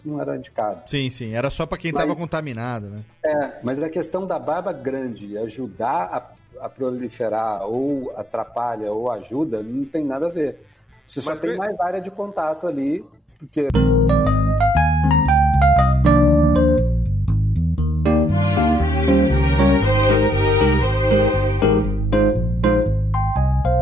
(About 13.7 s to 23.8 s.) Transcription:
13.74 fingered electric bass A#1, tine electric piano D#3 G#3 C4 A#4
14.09 tine electric piano D5
14.24 fingered electric bass G#1, tine electric piano D#5
14.61 tine electric piano F5
14.75 fingered electric bass D#2, tine electric piano G#5
15.03 tine electric piano D#3 G#3 C4
15.11 tine electric piano A#5
15.25 fingered electric bass D2, tine electric piano G5
15.54 fingered electric bass C#2
15.62 tine electric piano F5
15.76 fingered electric bass C2, tine electric piano D#5
16.04 tine electric piano D#3 F3 A#3 D4 D5
16.27 fingered electric bass D2
16.55 fingered electric bass D#2, tine electric piano C5
16.77 fingered electric bass A#1
17.05 fingered electric bass G1
17.28 fingered electric bass G#1
17.56 fingered electric bass E2
17.78 fingered electric bass D#2, tine electric piano D#3
18.06 tine electric piano A#3 D#4 G4 D5
18.29 fingered electric bass G2, string section A#3 D4 F4
18.57 fingered electric bass D2, tine electric piano A#3 D#4 G4 F5
18.80 fingered electric bass D#2, tine electric piano D#3, string section A#3 C#4 G4
19.08 tine electric piano G3 C#4 F4 C5
19.30 fingered electric bass C#2, string section C#4 G4 A#4
19.59 tine electric piano G3 C#4 F4 C#5
19.80 fingered electric bass G#1, tine electric piano G#2, string section D#4 G4 C5
20.10 tine electric piano G#3 D#4 G4 C5, string section A#4
20.31 fingered electric bass G1, string section D#4 G4 A#4
20.60 fingered electric bass C2, tine electric piano G#3 D#4 G4 A#4
20.82 fingered electric bass G#1, string section D#4 G4 C5
21.11 tine electric piano G#3 D#4 G4 A#4
21.34 fingered electric bass G1
21.62 fingered electric bass A1, tine electric piano G#3 D#4 G4 A#4
21.84 fingered electric bass G#1, tine electric piano G#2
22.12 tine electric piano G#3 D#4 F4 C5
22.35 fingered electric bass A#1
22.63 tine electric piano G#3 D#4 F4 C5
22.86 fingered electric bass G#1
23.14 tine electric piano G5 C6
23.36 fingered electric bass C2, tine electric piano D#5 G#5
23.64 fingered electric bass B1, tine electric piano C5 F5

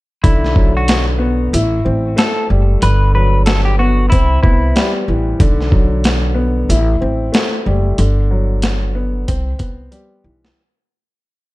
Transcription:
0.24 upright bass B1, upright piano D3, clean electric guitar E4, kick, closed hi-hat
0.44 snare
0.55 upright piano F#3, kick
0.77 clean electric guitar F#4
0.88 snare, closed hi-hat
1.18 upright piano B3
1.53 upright bass A1, upright piano E4, closed hi-hat
1.85 upright bass A1, upright piano C4
2.16 upright piano A3, clean electric guitar A4, snare, closed hi-hat
2.50 upright bass F#1, upright piano G3
2.82 upright bass G1, upright piano D3, clean electric guitar B4, closed hi-hat
3.15 upright piano F#3, clean electric guitar B4
3.46 clean electric guitar A4, snare, closed hi-hat
3.65 clean electric guitar G4
3.79 upright piano B3, clean electric guitar F#4
4.10 upright bass C2, upright piano C4, clean electric guitar E4, kick, closed hi-hat
4.43 upright bass C2, upright piano B3, clean electric guitar E4, kick
4.75 upright piano G3, snare, closed hi-hat
5.08 upright bass A1, upright piano E3
5.40 upright bass B1, upright piano D3, kick, closed hi-hat
5.60 snare
5.71 upright piano F#3, kick
6.04 snare, closed hi-hat
6.34 upright piano B3
6.69 upright bass A1, upright piano E4, closed hi-hat
7.01 upright bass A1, upright piano C4
7.32 upright piano A3, snare, closed hi-hat
7.66 upright bass F#1, upright piano G3
7.98 upright bass G1, upright piano D3, closed hi-hat
8.31 upright piano F#3
8.62 snare, closed hi-hat
8.95 upright piano B3
9.28 upright bass C2, upright piano C4, kick, closed hi-hat
9.59 upright bass C2, upright piano B3, kick, closed hi-hat
9.91 upright piano G3, closed hi-hat
10.24 upright bass B1, upright piano E3
10.45 snare

